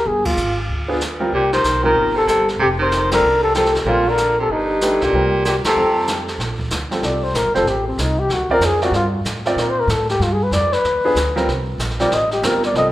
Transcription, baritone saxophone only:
1.34 1.51 A#2 medium
1.52 1.82 D#3 medium
1.84 2.14 D#3 medium
2.15 2.26 C3 medium
2.27 2.47 C3 medium
2.59 2.68 C3 medium
2.79 3.08 D#3 medium
3.12 3.41 D3 medium
3.42 3.53 C3 medium
3.54 3.74 C3 medium
3.86 4.09 A#2 medium
4.08 4.38 D3 medium
4.39 4.52 C3 medium
4.50 5.03 G2 medium
5.01 5.44 A#2 medium
5.45 5.54 A#2 medium
5.66 6.25 C3 medium

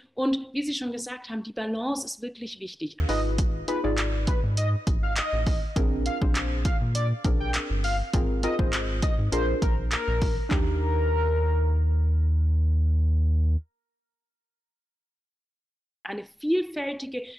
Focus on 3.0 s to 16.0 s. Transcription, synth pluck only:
3.09 3.57 D#4 medium
3.09 3.57 F4 medium
3.09 3.57 G#4 medium
3.09 3.57 B4 medium
3.68 3.78 D#4 medium
3.68 3.78 F4 medium
3.68 3.78 G#4 medium
3.68 3.78 B4 medium
3.84 4.55 D#4 medium
3.84 4.55 F4 medium
3.84 4.55 G#4 medium
3.84 4.55 D5 medium
5.76 6.03 C4 loud
5.76 6.03 D4 medium
5.76 6.03 G#4 medium
5.76 6.03 A#4 loud
6.21 6.84 C4 medium
6.21 6.84 D4 medium
6.21 6.85 G#4 medium
6.21 6.85 C5 medium
7.24 7.79 C4 medium
7.24 7.79 D4 medium
7.24 7.79 G#4 medium
7.24 7.79 A#4 medium
8.13 8.32 C4 loud
8.13 8.32 F4 medium
8.13 8.32 G#4 medium
8.13 8.33 A#4 loud
8.43 8.53 C4 medium
8.43 8.53 F4 medium
8.43 8.53 G#4 medium
8.43 8.53 A#4 medium
8.59 9.30 C4 medium
8.59 9.30 F4 medium
8.59 9.31 G#4 medium
8.59 9.31 C5 medium
9.32 10.28 D4 medium
9.32 10.28 F4 medium
9.32 10.28 G#4 medium
9.32 10.28 A#4 medium
10.49 13.54 D4 medium
10.49 13.56 D#4 medium
10.49 13.58 G4 loud

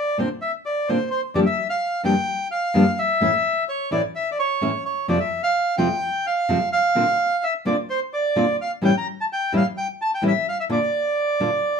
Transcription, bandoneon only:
0.00 0.18 D5 medium
0.19 0.29 C5 medium
0.42 0.52 E5 medium
0.66 0.89 D5 medium
0.88 1.09 C5 medium
1.11 1.21 C5 medium
1.35 1.40 D5 medium
1.46 1.68 E5 medium
1.69 2.02 F5 medium
2.05 2.48 G5 medium
2.51 2.99 F5 medium
2.99 3.64 E5 medium
3.69 3.90 C#5 medium
3.92 4.02 D5 medium
4.16 4.30 E5 medium
4.32 4.38 D5 soft
4.39 4.84 C#5 medium
4.85 5.07 C#5 medium
5.09 5.19 D5 medium
5.20 5.42 E5 medium
5.43 5.76 F5 medium
5.77 6.26 G5 medium
6.27 6.69 F5 medium
6.72 7.44 F5 medium
7.44 7.54 E5 medium
7.66 7.77 D5 medium
7.90 8.00 C5 medium
8.14 8.56 D5 medium
8.62 8.71 F5 medium
8.85 8.95 G5 medium
8.98 9.07 A#5 medium
9.21 9.25 A5 medium
9.33 9.53 G5 medium
9.57 9.66 F5 medium
9.77 9.87 G5 medium
10.02 10.11 A5 medium
10.15 10.23 G5 medium
10.28 10.47 E5 medium
10.49 10.58 F5 medium
10.60 10.65 E5 medium
10.72 11.79 D5 medium

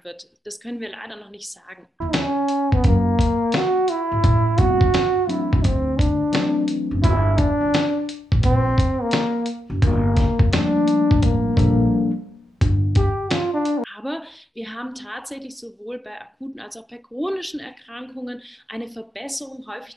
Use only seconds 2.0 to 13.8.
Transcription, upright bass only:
2.02 2.11 D#2 medium
2.72 2.82 E2 medium
2.85 3.12 F#2 loud
4.11 4.21 G#1 medium
4.24 4.68 A1 loud
4.81 4.91 G1 medium
5.53 5.62 B1 medium
5.65 6.18 D2 loud
6.91 7.00 F#1 medium
7.04 7.48 G1 loud
7.61 7.70 F1 medium
8.32 8.41 A1 loud
8.44 8.70 A#1 medium
9.70 9.79 F#1 medium
9.83 10.27 G1 loud
10.40 10.49 F1 medium
11.11 11.47 A1 medium
11.57 11.84 A#1 medium
12.61 13.05 G1 loud

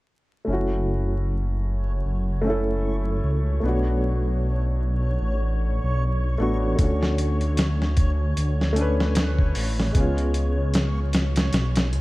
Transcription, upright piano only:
0.45 2.40 A3 medium
0.45 2.41 C#4 medium
0.50 2.42 E4 medium
0.50 2.44 F#4 medium
2.42 3.58 A3 medium
2.42 3.59 C#4 medium
2.47 3.61 E4 medium
2.47 3.62 A4 medium
3.60 6.34 A3 medium
3.60 6.36 B3 medium
3.66 6.37 D4 medium
3.66 6.39 F#4 medium
6.38 6.74 A3 medium
6.38 6.75 B3 medium
6.38 6.76 D4 medium
6.42 6.77 F#4 medium
6.76 8.71 A3 medium
6.76 8.72 C#4 medium
6.81 8.74 D4 medium
6.81 8.75 F#4 medium
8.73 9.89 A3 medium
8.73 9.91 C#4 medium
8.78 9.92 D4 medium
8.78 9.93 B4 medium
9.92 12.01 G#3 medium
9.92 12.01 B3 medium
9.97 12.01 C#4 medium
9.97 12.01 F4 medium

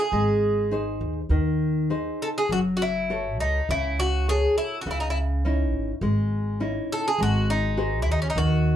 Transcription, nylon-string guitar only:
0.13 0.70 G#3 medium
0.71 1.19 D#4 soft
0.71 1.19 G#4 soft
0.71 1.20 C5 soft
1.30 1.89 D#3 medium
1.90 2.38 D#4 soft
1.90 2.38 G#4 soft
1.90 2.39 C5 soft
2.51 3.08 F#3 medium
3.10 3.58 F#4 soft
3.10 3.58 A4 soft
3.10 3.58 C#5 soft
3.70 4.27 C#3 medium
4.28 4.74 F#4 soft
4.28 4.75 A4 soft
4.28 4.75 C#5 soft
4.86 5.43 C#3 medium
5.45 5.91 C#4 soft
5.45 5.91 D#4 soft
5.45 5.91 E4 medium
6.02 6.59 G#3 medium
6.60 7.07 C#4 soft
6.60 7.07 D#4 soft
6.60 7.07 E4 soft
7.20 7.76 G#3 medium
7.77 8.24 F#4 medium
7.77 8.24 G#4 soft
7.77 8.25 C5 medium
8.36 8.75 D#3 medium

